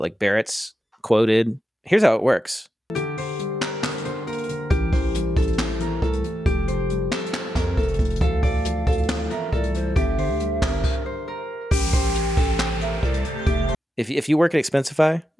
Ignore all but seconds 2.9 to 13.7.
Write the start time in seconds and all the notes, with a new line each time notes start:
Already playing: A4 D5
2.95 D3 G4, closed hi-hat
3.17 D3 C5, open hi-hat
3.39 G3, closed hi-hat
3.61 A#4, snare, clap
3.83 D3, snare, clap
3.90 closed hi-hat
3.98 closed hi-hat
4.05 D3 C5, closed hi-hat
4.27 A#3 A#4, closed hi-hat
4.32 closed hi-hat
4.38 closed hi-hat
4.43 closed hi-hat
4.49 D3, closed hi-hat
4.70 A1 E3 G4, kick, closed hi-hat
4.92 A1 E3 C5, kick, open hi-hat
5.15 G3, hi-hat pedal
5.36 A1 A4, kick, closed hi-hat
5.42 closed hi-hat
5.47 closed hi-hat
5.53 closed hi-hat
5.58 E3, snare, clap
5.80 E3 A#4, closed hi-hat
6.02 C2 A3 A4, kick, closed hi-hat
6.13 closed hi-hat
6.24 E3, closed hi-hat
6.46 F1 F3 G4, kick, closed hi-hat
6.68 F3 C5, closed hi-hat
6.89 G3, closed hi-hat
7.12 A4, snare, clap
7.19 closed hi-hat
7.26 closed hi-hat
7.33 F3, snare, clap
7.55 F2 F3 A#4, kick, snare, closed hi-hat
7.77 F1 A3 A4, kick, closed hi-hat
7.83 closed hi-hat
7.88 closed hi-hat
7.94 closed hi-hat
7.99 F1 F3, kick, closed hi-hat
8.05 closed hi-hat
8.10 closed hi-hat
8.16 closed hi-hat
8.21 D2 E3 A4 F5, kick, closed hi-hat
8.42 D2 E3 D5, kick, open hi-hat
8.65 F3, hi-hat pedal
8.87 D2 A4, kick, closed hi-hat
8.92 closed hi-hat
8.98 closed hi-hat
9.03 closed hi-hat
9.09 E3, snare, clap
9.30 E3 A#4 E5, closed hi-hat
9.52 C2 A3 A4 D5, kick, closed hi-hat
9.63 closed hi-hat
9.74 E3 C5, closed hi-hat
9.96 G1 D3 G4 E5, kick, closed hi-hat
10.17 D3 C5, open hi-hat
10.29 D2
10.40 G3, closed hi-hat
10.62 G1 A#4, kick, snare, clap
10.84 kick, crash
11.06 C5
11.28 A#4
11.71 A1 C3 A3 G4 G5, kick, closed hi-hat, downlifter
11.93 A1 C5, kick, open hi-hat
12.15 hi-hat pedal
12.37 A1 A4, kick, closed hi-hat
12.43 closed hi-hat
12.48 closed hi-hat
12.54 closed hi-hat
12.59 snare, clap
12.81 A#4 E5, closed hi-hat
13.02 C2 A4 D5, kick, closed hi-hat
13.14 closed hi-hat
13.25 C5, closed hi-hat
13.47 F1 F3 G4 E5, kick, closed hi-hat
13.68 C5, closed hi-hat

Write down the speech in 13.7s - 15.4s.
if, if you work at Expensify,